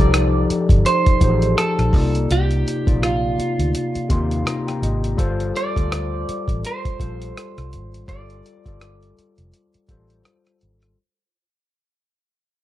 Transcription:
Already playing: tine electric piano F3, clean electric guitar D5
0.00 fingered electric bass C2, tine electric piano D#4 G4 A4 D5
0.14 cross-stick, closed hi-hat
0.50 muted fingered electric bass stroke, closed hi-hat
0.69 fingered electric bass G1, kick, closed hi-hat
0.86 clean electric guitar C5, closed hi-hat
1.06 muted fingered electric bass stroke, kick, closed hi-hat
1.21 fingered electric bass A1, tine electric piano F3 D#4 G4 G#4 C5, kick, closed hi-hat
1.30 tine electric piano A4
1.42 closed hi-hat
1.58 clean electric guitar A4, cross-stick, closed hi-hat
1.79 fingered electric bass A#1, cross-stick, closed hi-hat
1.93 fingered electric bass C2, tine electric piano C3 A#3 D#4 F4 D5, kick, open hi-hat
2.15 closed hi-hat
2.31 fingered electric bass C2, clean electric guitar G4, closed hi-hat
2.51 closed hi-hat
2.68 closed hi-hat
2.86 fingered electric bass A#1, tine electric piano C3 A#3 D#4 F4 D5, kick, closed hi-hat
3.03 clean electric guitar F4, cross-stick, closed hi-hat
3.39 muted fingered electric bass stroke, closed hi-hat
3.59 fingered electric bass D2, closed hi-hat
3.75 closed hi-hat
3.95 muted fingered electric bass stroke, closed hi-hat
4.09 fingered electric bass D#2, tine electric piano C3 A#3 D#4 F4 G4 C6, kick, closed hi-hat
4.31 closed hi-hat
4.46 tine electric piano A#5, cross-stick, closed hi-hat
4.67 tine electric piano G5, cross-stick, closed hi-hat
4.82 fingered electric bass G#1, tine electric piano D#5, closed hi-hat
5.04 closed hi-hat
5.17 fingered electric bass G1, tine electric piano G3 F4 A4 C5, kick, closed hi-hat
5.40 closed hi-hat
5.56 clean electric guitar D5, closed hi-hat
5.75 fingered electric bass D2, tine electric piano G3 F4 A4 D5, kick, closed hi-hat
5.92 cross-stick, closed hi-hat
6.29 muted fingered electric bass stroke, closed hi-hat
6.48 fingered electric bass A1, kick, closed hi-hat
6.65 clean electric guitar C5, closed hi-hat
6.85 muted fingered electric bass stroke, kick, closed hi-hat
6.99 fingered electric bass A#1, tine electric piano G3 F4 A4 C5, kick, closed hi-hat
7.22 closed hi-hat
7.37 cross-stick, closed hi-hat
7.58 fingered electric bass C2, cross-stick, closed hi-hat
7.73 fingered electric bass G#1, closed hi-hat
7.94 closed hi-hat
8.07 fingered electric bass G1, tine electric piano G3 F4 A4 D5, clean electric guitar D5, kick, closed hi-hat
8.30 closed hi-hat
8.46 closed hi-hat
8.65 fingered electric bass G1, tine electric piano G3 F4 A4 D5, kick, closed hi-hat
8.81 cross-stick, closed hi-hat
9.03 closed hi-hat
9.19 muted fingered electric bass stroke, closed hi-hat
9.38 fingered electric bass F1, closed hi-hat
9.54 closed hi-hat
9.74 muted fingered electric bass stroke, closed hi-hat
9.88 fingered electric bass A1, tine electric piano G3 F4 A4 C5, kick, closed hi-hat
10.10 closed hi-hat
10.25 cross-stick, closed hi-hat
10.46 cross-stick, closed hi-hat
10.61 fingered electric bass G#1, closed hi-hat
10.82 cross-stick, closed hi-hat

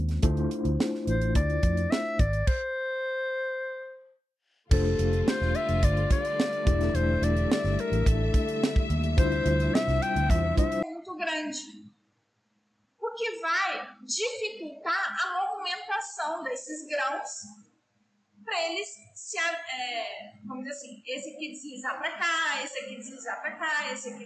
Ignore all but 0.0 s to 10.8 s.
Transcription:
Already playing: fingered electric bass D#2, tine electric piano G#3 C4 C#4 F4 C5
0.09 snare, closed hi-hat
0.22 fingered electric bass D2, tine electric piano A3 D4 E4 F4 C5, kick, closed hi-hat
0.37 closed hi-hat
0.51 closed hi-hat
0.65 fingered electric bass D2, closed hi-hat
0.80 snare
0.95 snare
1.07 fingered electric bass A1, clarinet C5, closed hi-hat
1.21 closed hi-hat
1.35 fingered electric bass D2, clarinet D5, kick, closed hi-hat
1.50 closed hi-hat
1.63 fingered electric bass F2, kick, closed hi-hat
1.77 closed hi-hat
1.91 clarinet E5, snare
2.19 fingered electric bass G#1, clarinet D5, kick, closed hi-hat
2.33 closed hi-hat
2.47 clarinet C5, kick, crash
4.70 fingered electric bass F1, string section D3 G3 A3 F4, tine electric piano A3 D4 F4 G4 C5, clarinet A4, kick, crash
4.85 closed hi-hat
4.99 fingered electric bass F1, closed hi-hat
5.13 closed hi-hat
5.28 clarinet C5, snare
5.41 fingered electric bass E1, snare
5.55 clarinet E5, closed hi-hat
5.69 fingered electric bass F1, closed hi-hat
5.83 fingered electric bass G1, clarinet D5, kick, closed hi-hat
5.97 closed hi-hat
6.10 clarinet D5, kick, closed hi-hat
6.25 closed hi-hat
6.40 snare
6.53 closed hi-hat
6.65 fingered electric bass E1, tine electric piano A3 D4 E4 G4 D5, string section E5, kick, closed hi-hat
6.81 snare, closed hi-hat
6.94 fingered electric bass E1, clarinet C5, closed hi-hat
7.22 fingered electric bass E1, clarinet D5, closed hi-hat
7.37 closed hi-hat
7.51 clarinet D5, snare
7.64 fingered electric bass G1, snare, closed hi-hat
7.79 clarinet A#4, closed hi-hat
7.92 fingered electric bass A1, closed hi-hat
8.06 fingered electric bass A1, clarinet A4, kick, closed hi-hat
8.34 kick, closed hi-hat
8.48 closed hi-hat
8.63 snare
8.76 kick
8.90 fingered electric bass D#2, closed hi-hat
9.03 closed hi-hat
9.16 fingered electric bass D2, string section C3 F3, tine electric piano G3 D4 E4 F4 C5, clarinet C5, kick, closed hi-hat
9.32 closed hi-hat
9.46 fingered electric bass D2, closed hi-hat
9.60 closed hi-hat
9.74 clarinet E5, snare
9.88 fingered electric bass C2, snare, closed hi-hat
10.02 clarinet G5, closed hi-hat
10.16 fingered electric bass D2, closed hi-hat
10.30 fingered electric bass E2, clarinet E5, kick, closed hi-hat
10.57 tine electric piano G3 D4 E4 F4 C5, clarinet E5, kick, closed hi-hat
10.72 closed hi-hat

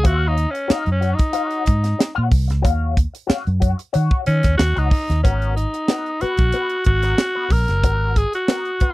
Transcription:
0.04 fingered electric bass D#2, clean electric guitar F4 C5 E5, tenor saxophone F#4, kick, closed hi-hat
0.17 clean electric guitar F#4 C#5 F5
0.28 tenor saxophone D#4
0.38 closed hi-hat
0.51 tenor saxophone C#4, muted clean electric guitar stroke
0.55 closed hi-hat
0.68 tenor saxophone D#4, clean electric guitar F#4 C#5 F5, muted fingered electric bass stroke, snare, closed hi-hat
0.86 fingered electric bass F#2, muted clean electric guitar stroke, closed hi-hat
0.92 tenor saxophone C#4
1.01 clean electric guitar F#4 C#5 F#5, closed hi-hat
1.14 tenor saxophone D#4, muted clean electric guitar stroke
1.19 kick, closed hi-hat
1.33 clean electric guitar F4 C5 F5, closed hi-hat
1.46 clean electric guitar F#4 C#5 F#5
1.51 closed hi-hat
1.66 fingered electric bass G#2, muted clean electric guitar stroke, kick, closed hi-hat
1.83 muted clean electric guitar stroke, snare, closed hi-hat
1.99 muted clean electric guitar stroke, snare, closed hi-hat
2.15 fingered electric bass A#2, clean electric guitar F#4 C#5 F#5
2.31 fingered electric bass C2, muted clean electric guitar stroke, kick, open hi-hat
2.48 fingered electric bass C#2, muted clean electric guitar stroke, snare, closed hi-hat
2.62 fingered electric bass D#2, clean electric guitar F#4 C#5 F5, kick, closed hi-hat
2.97 kick, closed hi-hat
3.14 muted clean electric guitar stroke, closed hi-hat
3.27 clean electric guitar F#4 C#5 F5, muted fingered electric bass stroke, snare, closed hi-hat
3.45 fingered electric bass F#2, muted clean electric guitar stroke, closed hi-hat
3.60 clean electric guitar F#4 C#5 F#5, kick, closed hi-hat
3.78 muted clean electric guitar stroke, closed hi-hat
3.93 fingered electric bass D#3, clean electric guitar F#4 C#5 F#5, closed hi-hat
4.11 kick
4.26 fingered electric bass D#3, tenor saxophone C#4, muted clean electric guitar stroke, closed hi-hat
4.43 fingered electric bass D#2, muted clean electric guitar stroke, kick, snare, closed hi-hat
4.57 fingered electric bass D#2, tenor saxophone F#4, muted clean electric guitar stroke, snare, closed hi-hat
4.76 fingered electric bass C#2, tenor saxophone D#4, clean electric guitar F#4 C#5 F#5, closed hi-hat
4.91 muted clean electric guitar stroke, kick, open hi-hat
5.09 fingered electric bass D#2, muted clean electric guitar stroke, snare, closed hi-hat
5.23 fingered electric bass G#1, clean electric guitar B3 F#4 A#4, tenor saxophone C#4, kick, closed hi-hat
5.42 closed hi-hat
5.56 tenor saxophone D#4, closed hi-hat
5.74 muted clean electric guitar stroke, closed hi-hat
5.88 clean electric guitar B3 F#4 A#4, snare, closed hi-hat
6.06 muted clean electric guitar stroke, closed hi-hat
6.21 clean electric guitar B3 F#4 B4, tenor saxophone F#4, muted fingered electric bass stroke, closed hi-hat
6.37 fingered electric bass A#1, kick, closed hi-hat
6.52 clean electric guitar B3 F#4 B4, closed hi-hat
6.69 closed hi-hat
6.84 fingered electric bass G#1, tenor saxophone F#4, muted clean electric guitar stroke, kick, closed hi-hat
7.03 clean electric guitar B3 F#4 A#4, snare, closed hi-hat
7.18 muted clean electric guitar stroke, snare, closed hi-hat
7.35 clean electric guitar B3 F#4 B4
7.50 fingered electric bass A#1, tenor saxophone A#4, muted clean electric guitar stroke, kick, open hi-hat
7.68 fingered electric bass F#1, muted clean electric guitar stroke, snare, closed hi-hat
7.84 fingered electric bass G#1, clean electric guitar B3 F#4 A#4, kick, closed hi-hat
8.16 tenor saxophone G#4, kick, closed hi-hat
8.33 tenor saxophone F#4, muted clean electric guitar stroke, closed hi-hat
8.48 clean electric guitar B3 F#4 A#4, snare, closed hi-hat
8.65 muted clean electric guitar stroke, closed hi-hat
8.80 clean electric guitar B3 F#4 B4, muted fingered electric bass stroke, kick, closed hi-hat

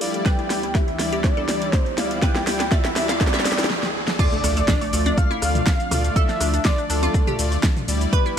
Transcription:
Already playing: analog synth pad F3 A3 D4 G4, synth arpeggio sound G4, riser
0.01 supersaw synth G3 E4 D5, analog synth lead F5, open hi-hat
0.14 closed hi-hat
0.26 analog synth pad D2 E3 B3, synth arpeggio sound B4, analog synth lead G5, kick, snare, closed hi-hat
0.39 synth arpeggio sound E4, closed hi-hat
0.50 supersaw synth G3 E4 D5, synth arpeggio sound E4, snare, open hi-hat
0.63 synth arpeggio sound E4, closed hi-hat
0.75 synth arpeggio sound G4, analog synth lead E5, kick, snare, closed hi-hat
0.88 synth arpeggio sound E4, closed hi-hat
0.99 supersaw synth G3 E4 D5, synth arpeggio sound E4, snare, open hi-hat
1.13 synth arpeggio sound G4, closed hi-hat
1.24 synth arpeggio sound E4, analog synth lead D5, kick, snare, closed hi-hat
1.37 synth arpeggio sound A4, closed hi-hat
1.49 supersaw synth G3 E4 D5, snare, open hi-hat
1.62 closed hi-hat
1.73 analog synth lead C5, kick, snare, closed hi-hat
1.86 closed hi-hat
1.98 supersaw synth G3 E4 D5, analog synth lead F5, snare, open hi-hat
2.11 closed hi-hat
2.22 synth arpeggio sound B4, analog synth lead G5, kick, snare, closed hi-hat, noise sweep
2.35 synth arpeggio sound E4, snare, closed hi-hat
2.47 supersaw synth G3 E4 D5, synth arpeggio sound E4, snare, open hi-hat
2.60 synth arpeggio sound E4, snare, closed hi-hat
2.72 synth arpeggio sound D5, analog synth lead E5, kick, snare, closed hi-hat
2.85 synth arpeggio sound E4, snare, closed hi-hat
2.96 supersaw synth G3 E4 D5, synth arpeggio sound E4, snare, open hi-hat
3.09 synth arpeggio sound F5, snare, closed hi-hat
3.21 synth arpeggio sound E4, analog synth lead D5, kick, snare, closed hi-hat
3.27 snare
3.34 synth arpeggio sound E5, snare, closed hi-hat
3.40 snare
3.45 supersaw synth G3 E4 G5, snare, open hi-hat
3.52 snare
3.58 snare, open hi-hat
3.64 snare
3.70 snare
3.83 snare
4.08 snare
4.19 analog synth pad D3 F3 A3 D4, synth arpeggio sound F4, analog synth lead D5, synth bell D6, kick, closed hi-hat, crash, impact, high woodblock, shaker
4.32 synth arpeggio sound A3, closed hi-hat, shaker
4.44 analog synth bass D2, supersaw synth A3 F4 D5, synth arpeggio sound A3, cross-stick, open hi-hat, shaker
4.57 synth arpeggio sound A3, closed hi-hat, shaker
4.68 synth arpeggio sound D4, kick, snare, closed hi-hat, shaker
4.81 synth arpeggio sound A3, open hi-hat, high woodblock, shaker
4.93 analog synth bass D2, supersaw synth A3 F4 D5, synth arpeggio sound A3, open hi-hat, shaker
5.06 synth arpeggio sound D4, closed hi-hat, high conga, shaker
5.18 synth arpeggio sound A3, analog synth lead F5, synth bell F6, kick, closed hi-hat, shaker
5.30 synth arpeggio sound E4, closed hi-hat, high conga, high woodblock, shaker
5.42 analog synth bass D2, supersaw synth A3 F4 D5, cross-stick, open hi-hat, shaker
5.55 closed hi-hat, mid tom, shaker
5.67 kick, snare, closed hi-hat, high conga, shaker
5.80 closed hi-hat, shaker
5.91 analog synth bass D2, supersaw synth A3 F4 D5, cross-stick, mid tom, open hi-hat, high conga, high woodblock, shaker
6.04 closed hi-hat, shaker
6.16 synth arpeggio sound A4, analog synth lead E5, synth bell E6, kick, closed hi-hat, shaker
6.29 synth arpeggio sound D4, snare, closed hi-hat, shaker
6.40 analog synth bass D2, supersaw synth A3 F4 D5, synth arpeggio sound D4, cross-stick, open hi-hat, high woodblock, shaker
6.54 synth arpeggio sound D4, closed hi-hat, shaker
6.65 synth arpeggio sound F4, analog synth lead D5, synth bell D6, kick, snare, closed hi-hat, shaker
6.78 synth arpeggio sound D4, closed hi-hat, shaker
6.90 analog synth bass D2, supersaw synth A3 F4 D5, synth arpeggio sound D4, analog synth lead A4, synth bell A5, open hi-hat, shaker
7.03 synth arpeggio sound F4, closed hi-hat, high conga, high woodblock, shaker
7.14 synth arpeggio sound D4, kick, closed hi-hat, shaker
7.27 synth arpeggio sound G4, closed hi-hat, mid tom, shaker
7.39 analog synth bass D2, supersaw synth A3 F4 D5, open hi-hat, shaker
7.52 closed hi-hat, high woodblock, shaker
7.63 kick, snare, closed hi-hat, shaker
7.76 closed hi-hat, mid tom, shaker
7.88 analog synth bass D2, supersaw synth G3 E4 D5, open hi-hat, shaker
8.01 closed hi-hat, shaker
8.13 analog synth pad G3 B3 E4, synth arpeggio sound B4, analog synth lead B4, synth bell B5, kick, closed hi-hat, high woodblock, shaker
8.26 synth arpeggio sound E4, closed hi-hat, shaker

